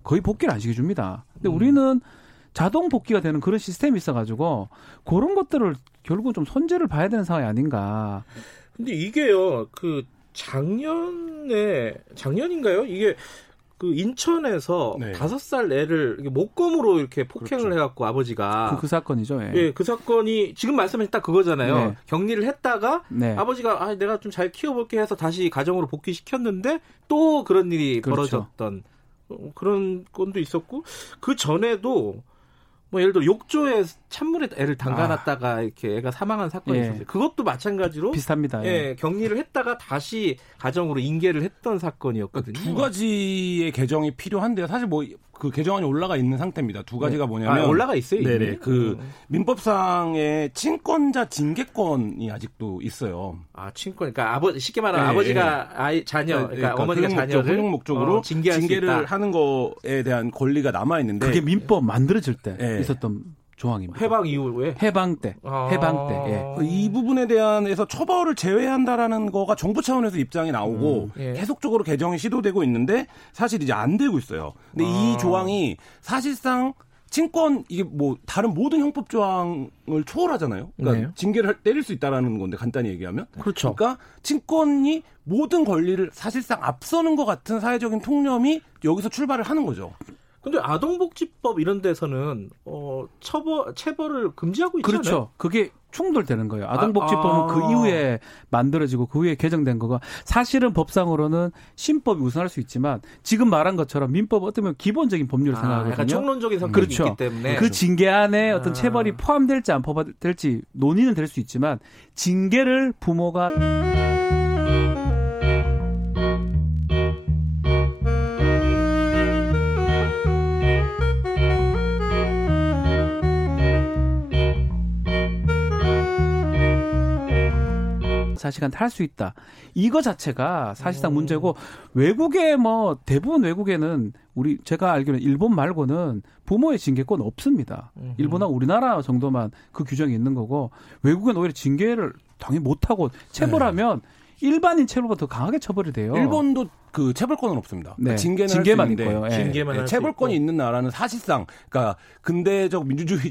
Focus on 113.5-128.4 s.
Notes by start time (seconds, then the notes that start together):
113.57 D#2 D#4
113.82 F#4
113.92 D#2 F#4 A#4 D#5
114.30 D#2
114.57 D#4
114.66 C#2 F#4 A#4 D#5
114.95 C#4
115.05 C2
115.10 A#3
115.41 C#2 F#4 A#4 D#5
115.64 C2, muted clean electric guitar stroke
115.80 A#1
116.15 A#1 F#4 A#4 D#5
116.54 D#2
116.90 D#2 F#4 A#4 D#5
117.28 D#2
117.64 C#2 F#4 A#4 D#5
118.01 C2
118.05 A#3
118.38 C#2 F#4 A#4 D#5
118.42 D#4
118.61 C2 F#4 A#4 D#5
118.76 A#1
119.12 A#1 F#4 A#4 D#5
119.51 D#2 A#4
119.77 F#4
119.86 D#2 F#4 A#4 D#5
120.02 A#4
120.24 D#2 F#4
120.61 C#2 F#4 A#4 D#5
120.76 G#4
120.99 C2 A#4
121.25 F#4
121.36 C#2 F#4 A#4 D#5
121.49 F#4
121.58 C2, muted clean electric guitar stroke
121.73 A#1 A#4
121.99 G#4
122.10 A#1 F#4 A#4 D#5
122.24 F#4
122.47 D#2 D#4
122.73 C#4
122.84 D#2 F#4 A#4 D#5
122.97 D#4
123.22 D#2 F#4
123.47 C#4
123.58 C#2 F#4 A#4 D#5
123.72 D#4
123.96 C2
124.31 C#2 F#4 A#4 D#5
124.54 C2, muted clean electric guitar stroke
124.70 A#1
125.05 A#1 F#4 A#4 D#5
125.44 D#2
125.48 A#4
125.71 G#4
125.79 D#2 F#4 A#4 D#5
125.84 F#4
126.18 D#2
126.43 D#4
126.53 C#2 F#4 A#4 D#5
126.58 D#4
126.92 C2
127.17 C#4
127.27 C#2 F#4 A#4 D#5
127.32 A#3
127.51 C2, muted clean electric guitar stroke
127.67 A#1
128.01 A#1 F#4 A#4 D#5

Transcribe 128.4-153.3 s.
자식한테 할수 있다. 이거 자체가 사실상 오. 문제고 외국에 뭐 대부분 외국에는 우리 제가 알기로는 일본 말고는 부모의 징계권 없습니다. 일본하고 우리나라 정도만 그 규정이 있는 거고 외국은 오히려 징계를 당연히 못 하고 체벌하면 네. 일반인 체벌보다 더 강하게 처벌이 돼요. 일본도 그 체벌권은 없습니다. 그러니까 네. 징계는 징계만 있고요. 예. 징계만 네. 체벌권이 있는 나라는 사실상 그러니까 근대적 민주주의